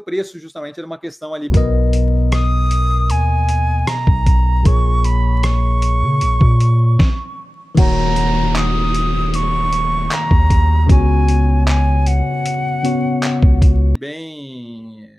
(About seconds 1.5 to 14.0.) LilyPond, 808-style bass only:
\new Staff \with { instrumentName = "808-style bass" } { \clef bass \time 4/4 \key ees \minor \tempo 4 = 77 b,,2 dis,4 r16 b,,16 b,,8 | bes,,4.~ bes,,16 des16 bes,,16 bes,8. r4 | ees,,2. r16 ees,16 ees,8 | des,4.~ des,16 r4. des,16 des,8 | }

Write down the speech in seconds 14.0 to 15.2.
bem.